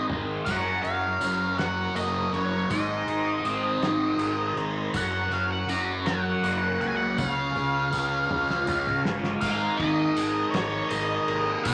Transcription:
0.00 0.43 G#3 medium
0.00 0.45 C4 medium
0.00 0.43 D#4 medium
0.00 0.45 C5 medium
0.00 0.42 D#5 medium
0.08 0.39 G#1 medium
0.08 0.45 G#2 medium
0.08 0.45 D#3 medium
0.08 0.44 G#3 medium
0.08 mid tom medium
0.45 0.79 F#1 medium
0.45 2.33 F#2 medium
0.45 2.69 F#3 medium
0.45 2.69 A#3 medium
0.45 2.69 C#4 medium
0.45 2.69 A#4 medium
0.45 2.69 C#5 medium
0.45 0.82 F#5 medium
0.45 kick medium
0.45 crash loud
0.45 tambourine medium
0.83 1.17 F#1 medium
0.83 1.54 F5 loud
0.83 closed hi-hat medium
0.83 tambourine soft
1.21 1.86 F#1 medium
1.21 2.70 C#4 medium
1.21 closed hi-hat soft
1.21 tambourine medium
1.58 2.32 F#3 medium
1.58 1.97 F#5 medium
1.58 snare loud
1.58 closed hi-hat medium
1.96 2.28 F#1 medium
1.96 2.70 A#3 medium
1.96 2.34 D#5 medium
1.96 closed hi-hat medium
1.96 tambourine medium
2.33 2.65 F#1 medium
2.33 2.70 F#3 medium
2.33 2.71 C#5 medium
2.33 closed hi-hat medium
2.70 3.03 G#1 medium
2.70 4.57 G#2 medium
2.70 4.93 G#3 medium
2.70 4.92 C4 medium
2.70 4.92 D#4 medium
2.70 4.92 C5 medium
2.70 4.92 D#5 medium
2.70 4.53 D#5 medium
2.70 kick medium
2.70 closed hi-hat medium
2.70 tambourine medium
3.07 3.40 G#1 medium
3.07 closed hi-hat medium
3.07 tambourine soft
3.45 3.77 G#1 medium
3.45 4.94 C4 medium
3.45 closed hi-hat medium
3.45 tambourine medium
3.81 4.14 G#1 medium
3.81 4.56 D#3 medium
3.81 snare loud
3.81 closed hi-hat medium
4.18 4.51 G#1 medium
4.18 4.94 G#3 medium
4.18 closed hi-hat medium
4.18 tambourine medium
4.56 4.89 G#1 medium
4.56 4.94 D#3 medium
4.56 closed hi-hat medium
4.93 5.27 F#1 medium
4.93 6.81 F#2 medium
4.93 7.15 A#3 medium
4.93 9.37 C#4 medium
4.93 7.16 F#4 medium
4.93 7.15 C#5 medium
4.93 7.15 F#5 medium
4.93 5.33 F#5 medium
4.93 kick loud
4.93 closed hi-hat medium
4.93 tambourine medium
5.30 5.63 F#1 medium
5.30 5.51 F5 medium
5.30 closed hi-hat medium
5.30 tambourine soft
5.51 5.70 F#5 medium
5.68 6.32 F#1 medium
5.68 7.18 C#4 medium
5.68 5.80 A#5 medium
5.68 closed hi-hat medium
5.68 tambourine medium
6.06 6.79 F#3 medium
6.06 6.80 F#5 medium
6.06 snare loud
6.06 closed hi-hat medium
6.43 6.75 F#1 medium
6.43 7.18 A#3 medium
6.43 closed hi-hat medium
6.43 tambourine medium
6.80 7.13 C#2 medium
6.80 7.18 F#3 medium
6.80 6.87 F#5 medium
6.80 closed hi-hat medium
6.88 6.95 G#5 medium
6.97 7.18 F#5 medium
7.17 7.50 C#2 medium
7.17 9.04 C#3 medium
7.17 9.40 G#3 medium
7.17 9.39 F4 medium
7.17 9.40 C#5 medium
7.17 9.40 F5 medium
7.17 9.01 F5 medium
7.17 kick loud
7.17 high tom soft
7.17 tambourine medium
7.55 7.87 C#2 medium
7.55 high tom medium
7.55 tambourine soft
7.92 8.25 C#2 medium
7.92 9.42 F4 medium
7.92 kick medium
7.92 tambourine medium
8.29 8.62 C#2 medium
8.29 9.03 G#3 medium
8.29 mid tom medium
8.48 snare medium
8.48 tambourine soft
8.66 8.99 C#2 medium
8.66 9.42 C#4 medium
8.66 mid tom medium
8.66 tambourine medium
8.86 floor tom medium
8.86 tambourine soft
9.04 9.36 G1 medium
9.04 9.42 G#3 medium
9.04 snare loud
9.24 snare medium
9.41 9.69 G#1 medium
9.41 11.29 G#2 medium
9.41 11.64 G#3 medium
9.41 11.64 A#3 medium
9.41 11.63 D#4 medium
9.41 11.64 A#4 medium
9.41 11.64 D#5 medium
9.41 9.80 F5 medium
9.41 kick loud
9.41 crash loud
9.41 tambourine loud
9.60 tambourine soft
9.77 10.06 D#2 medium
9.77 10.53 D#3 medium
9.77 10.50 D#5 medium
9.77 kick medium
9.77 ride medium
10.16 10.43 G#1 medium
10.16 10.90 G#3 medium
10.16 ride medium
10.16 tambourine loud
10.50 10.81 G#1 medium
10.50 11.66 D#3 medium
10.50 10.89 C#5 medium
10.50 ride medium
10.50 tambourine soft
10.54 snare loud
10.89 11.18 G#1 medium
10.89 11.66 G#3 medium
10.89 11.67 D#5 medium
10.89 ride medium
10.89 tambourine medium
11.28 11.55 G#1 medium
11.28 11.66 A#3 medium
11.28 ride medium
11.63 11.73 B1 medium
11.63 11.73 B2 medium
11.63 11.73 F#3 medium
11.63 11.73 B3 medium
11.63 11.73 C#4 medium
11.63 11.73 B4 medium
11.63 11.73 C#5 medium
11.63 11.73 F#5 medium
11.63 kick loud
11.63 ride medium
11.63 tambourine loud

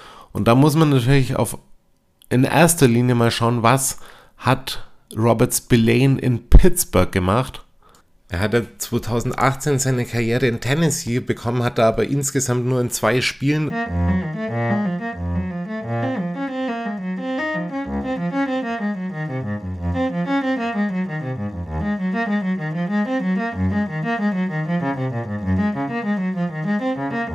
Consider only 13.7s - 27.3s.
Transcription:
13.73 13.89 A#3 medium
13.90 14.05 F2 medium
14.08 14.23 F#3 medium
14.23 14.38 D#3 medium
14.36 14.53 A3 medium
14.52 14.68 A#2 medium
14.70 14.86 G#3 medium
14.85 15.01 F3 medium
15.02 15.18 A#3 medium
15.17 15.34 F2 medium
15.35 15.52 F#3 medium
15.50 15.68 F3 medium
15.68 15.86 A3 medium
15.85 16.03 A#2 medium
16.03 16.21 C4 medium
16.19 16.37 F3 soft
16.38 16.55 C#4 medium
16.51 16.69 C4 medium
16.68 16.87 A#3 medium
16.85 17.04 G#3 medium
17.01 17.19 F#3 medium
17.20 17.37 C4 medium
17.38 17.55 D#4 medium
17.54 17.72 F3 soft
17.72 17.88 C#4 soft
17.89 18.04 C#2 medium
18.06 18.21 C4 medium
18.19 18.35 F3 medium
18.33 18.50 C#4 medium
18.49 18.66 C4 medium
18.65 18.82 A#3 medium
18.81 18.98 G#3 medium
18.97 19.14 F#3 medium
19.13 19.30 D#3 medium
19.30 19.47 C3 medium
19.45 19.62 G#2 medium
19.62 19.79 F#2 medium
19.78 19.95 F2 medium
19.96 20.12 C4 medium
20.12 20.28 F3 medium
20.28 20.44 C#4 medium
20.44 20.60 C4 medium
20.59 20.75 A#3 medium
20.76 20.91 G#3 medium
20.92 21.07 F#3 medium
21.08 21.23 D#3 medium
21.23 21.38 C3 medium
21.39 21.54 G#2 medium
21.54 21.69 F2 medium
21.68 21.84 D#2 medium
21.83 21.99 G#3 medium
22.01 22.15 F#3 medium
22.16 22.31 A#3 medium
22.29 22.45 G#3 medium
22.44 22.60 F#3 medium
22.59 22.75 D#3 medium
22.75 22.91 F3 medium
22.90 23.06 G#3 medium
23.08 23.24 C4 medium
23.23 23.39 F#3 medium
23.39 23.55 A#3 medium
23.56 23.72 F#2 medium
23.74 23.88 G#3 medium
23.89 24.04 D#3 medium
24.05 24.20 A#3 medium
24.21 24.35 G#3 medium
24.35 24.50 F#3 medium
24.51 24.66 D#3 medium
24.68 24.82 F3 medium
24.83 24.97 C#3 medium
24.97 25.12 C3 medium
25.13 25.27 A#2 medium
25.28 25.42 G#2 medium
25.43 25.58 F#2 medium
25.60 25.74 G#3 medium
25.76 25.90 C#3 medium
25.91 26.05 A#3 medium
26.05 26.19 G#3 medium
26.20 26.35 F#3 medium
26.36 26.51 F3 medium
26.51 26.66 D#3 medium
26.67 26.81 G#3 medium
26.82 26.97 C4 medium
26.98 27.13 C#3 medium
27.13 27.29 A#3 medium
27.31 27.34 D#2 medium

